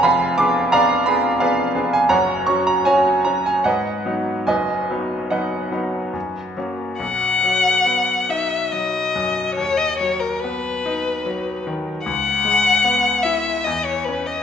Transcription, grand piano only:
X:1
M:3/4
L:1/16
Q:1/4=73
K:B
V:1 name="Grand piano"
[=f_a_c']2 =d'2 [=df^a]2 c'2 [_cdf]3 _a | [cfa]2 c' a [cg]2 a g [Bdf]4 | [Bdg]4 [Bdf]6 z2 | z12 |
z12 | z12 |]
V:2 name="Grand piano"
[=F,,,=F,,]2 [_C=D_A]2 [CDA]2 [CDA]2 [CDA]2 [CDA]2 | [F,,,F,,]2 [F,CF]2 [F,CF]2 [F,CF]2 G,,2 [F,B,D]2 | [F,,,F,,]2 [F,B,D]2 [F,B,D]2 [F,B,D]2 F,,2 [F,A,C]2 | B,,,2 F,2 B,2 D2 F,2 F,,2 |
D,,2 F,2 B,2 D2 F,2 D,2 | C,,2 G,2 B,2 E2 E,,2 C2 |]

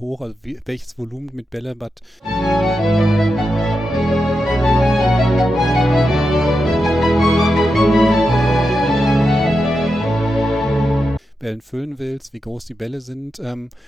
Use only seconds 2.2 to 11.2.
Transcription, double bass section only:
X:1
M:6/8
L:1/8
Q:3/8=108
K:A
V:1 name="Double bass section" clef=bass
A,,,3 G,,,3 | A,,,3 E,,,3 | B,,,3 ^A,,,3 | B,,,3 D,,3 |
E,,,3 E,,3 | A,,,3 B,,,3 | C,,3 E,,,3 | A,,,3 C,,3 |]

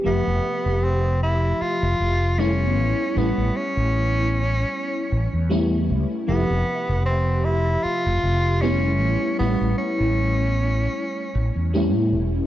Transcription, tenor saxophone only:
X:1
M:4/4
L:1/8
Q:"Swing 16ths" 1/4=77
K:Flyd
V:1 name="Tenor saxophone"
B,2 C E F2 _D2 | B, ^C6 z | B,2 C E F2 _D2 | B, ^C6 z |]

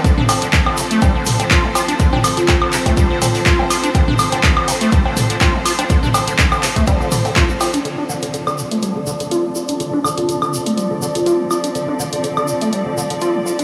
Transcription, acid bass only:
X:1
M:4/4
L:1/16
Q:"Swing 16ths" 1/4=123
K:Dm
V:1 name="Acid bass" clef=bass
D, D D, D, D, D, C, A, G, D, D, D, F D, F D | D, D D, D, D, D, C, A, G, D, D, D, F D, F D | D, D D, D, D, D, C, A, G, D, D, D, F D, F D | D, D D, D, D, D, C, A, G, D, D, D, F D, F D |
D, D D, D, D, D, C, A, G, D, D, D, F D, F D | D, D D, D, D, D, C, A, G, D, D, D, F D, F D | D, D D, D, D, D, C, A, G, D, D, D, F D, F D |]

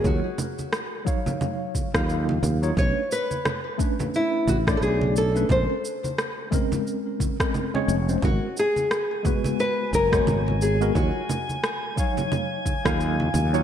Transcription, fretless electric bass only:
X:1
M:4/4
L:1/16
Q:"Swing 16ths" 1/4=88
K:D#m
V:1 name="Fretless electric bass" clef=bass
D,, z8 z2 D,,3 D,,2 | B,,, z8 z =A,,,2 B,,,4 | A,,, z12 z E,,,2 | G,,, z8 z F,,,2 G,,,4 |
D,, z8 z2 D,,3 D,,2 |]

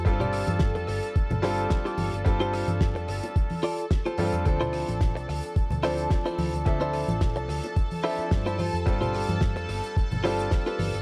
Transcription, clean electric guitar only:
X:1
M:4/4
L:1/16
Q:"Swing 16ths" 1/4=109
K:Gdor
V:1 name="Clean electric guitar"
z [FGAd]2 z6 z [FGAc]2 z [FGAd]2 z | z [FGAc]2 z6 z [FGAd]2 z [FGAc]2 z | z [EFcd]2 z6 z [EFcd]2 z [EFcd]2 z | z [EFcd]2 z6 z [EFce]2 z [EFce] [FGAc]2 |
z [FGAc]2 z6 z [FGAc]2 z [FGA=B]2 z |]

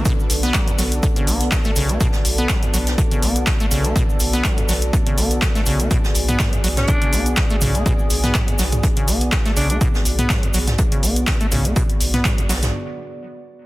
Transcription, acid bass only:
X:1
M:4/4
L:1/16
Q:"Swing 16ths" 1/4=123
K:Bdor
V:1 name="Acid bass" clef=bass
B,, z2 B, F, B,,, F, z D, C, B,2 B,, A, C, B, | B,, z2 B, F, B,,, F, z D, C, B,2 B,, A, C, B, | B,, z2 B, F, B,,, F, z D, C, B,2 B,, A, C, B, | B,, z2 B, F, B,,, F, z D, C, B,2 B,, A, C, B, |
B,, z2 B, F, B,,, F, z D, C, B,2 B,, A, C, B, | B,, z2 B, F, B,,, F, z D, C, B,2 B,, A, C, B, | B,, z2 B, F, B,,, F, z8 z |]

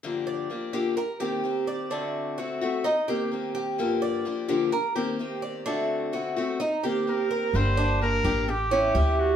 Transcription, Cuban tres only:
X:1
M:4/4
L:1/8
Q:1/4=128
K:Gm
V:1 name="Cuban tres"
z d2 G B G2 d | D2 ^F2 E G2 G- | G d2 G B G2 d | D2 ^F2 E G2 B |
z D2 G2 ^C G2 |]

